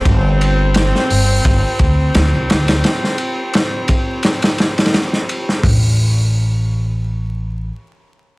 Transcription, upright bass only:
X:1
M:4/4
L:1/16
Q:"Swing 16ths" 1/4=86
K:Gmix
V:1 name="Upright bass" clef=bass
G,,,4- G,,, z G,,,2 G,,, z D,,2 D,, C,, D,,2 | z16 | A,,,12 z4 |]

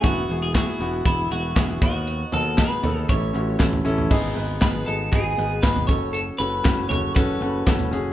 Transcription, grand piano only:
X:1
M:4/4
L:1/8
Q:1/4=118
K:G#phr
V:1 name="Grand piano"
[B,EF] [B,EG] [B,EG] [B,EF] [B,EF] [B,EF] [B,EG] [B,DF]- | [B,DF] [B,DF] [B,DG] [B,DA] [CEA] [CEF] [CEA] [CEA] | [B,DG] [B,DB] [B,DG] [B,DG] [B,DG] [B,DB] [B,DG] [CFA]- | [CFA] [CFA] [CFB] [CFA] [CFA] [CFA] [CFA] [CFG] |]
V:2 name="Grand piano" clef=bass
E,3 z4 D,- | D,2 z2 A,,3 z | G,,3 z4 z | z8 |]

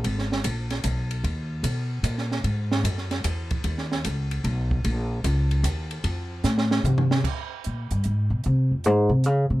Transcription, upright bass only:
X:1
M:3/4
L:1/8
Q:"Swing" 1/4=150
K:G#dor
V:1 name="Upright bass" clef=bass
G,,,2 A,,,2 B,,,2 | D,,2 B,,2 A,,2 | G,,2 F,,2 =E,,2 | D,,2 C,,2 B,,,2 |
A,,,2 C,,2 D,,2 | =F,,2 =A,,2 =C,2 | [K:Bbdor] z2 B,, G,, A,, _C, | C, F,, A,, C, D, C, |]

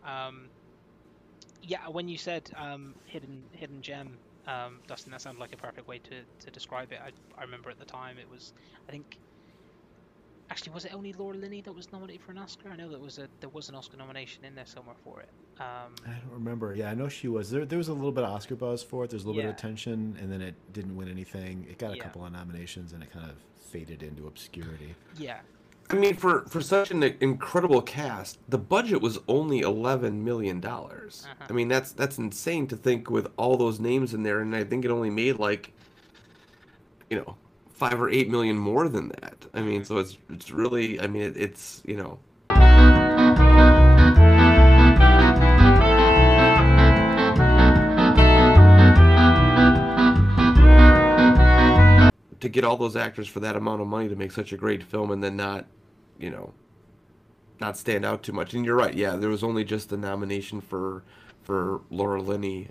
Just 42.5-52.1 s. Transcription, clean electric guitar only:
X:1
M:4/4
L:1/16
Q:"Swing" 1/4=150
K:Em
V:1 name="Clean electric guitar"
z2 [B,^DFB] z3 [B,DFB] z3 [B,DFB] z3 [B,DFB] z | z2 [B,EGB] z3 [B,EGB] z3 [B,EGB] z3 [B,EGB] z | z2 [A,CEA] z3 [A,CEA] z3 [A,CEA] z3 [A,CEA] z | z2 [F,B,^DA] z3 [F,B,DA] z3 [F,B,DA] z3 [F,B,DA] z |
z2 [B,EGB] z3 [B,EGB] z3 [B,EGB] z3 [B,EGB] z | z2 [B,^DFB] z3 [B,DFB] z3 [B,DFB] z3 [B,DFB] z |]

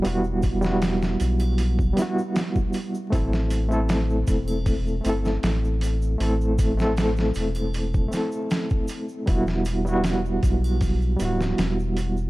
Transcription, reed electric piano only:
X:1
M:4/4
L:1/16
Q:1/4=78
K:Em
V:1 name="Reed electric piano"
[G,B,EF]3 [G,B,EF] z6 [G,B,EF]6 | [A,CEA]3 [A,CEA] z6 [A,CEA]6 | [A,CEA]3 [A,CEA] z6 [A,CEA]6 | [G,B,EF]3 [G,B,EF] z6 [G,B,EF]6 |]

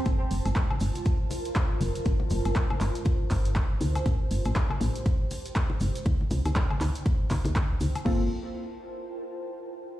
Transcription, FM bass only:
X:1
M:4/4
L:1/16
Q:"Swing 16ths" 1/4=120
K:Gdor
V:1 name="FM bass" clef=bass
G,,, z F,,, G,,, z2 G,,, z6 z F,,, z | G,,, z F,,, G,,, z2 G,,, z3 G,,,3 z D,, z | A,,, z G,,, A,,, z2 A,,, z6 z G,,, z | D,, z C,, D,, z2 D,, z3 D,, D,,2 z D,, z |
G,,,2 z12 z2 |]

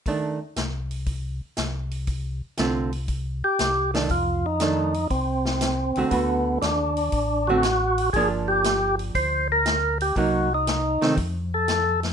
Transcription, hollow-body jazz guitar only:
X:1
M:4/4
L:1/8
Q:"Swing" 1/4=119
K:Fmix
V:1 name="Hollow-body jazz guitar"
[E,A,D] z6 z | z2 [D,A,CF] z4 [E,A,D] | z2 [E,A,D] z4 [D,A,C_G] | [D,A,^F]3 z2 [D,A,CF] z2 |
[F,B,D]4- [F,B,D] z3 | [_G,B,E] z2 [E,A,C] z4 |]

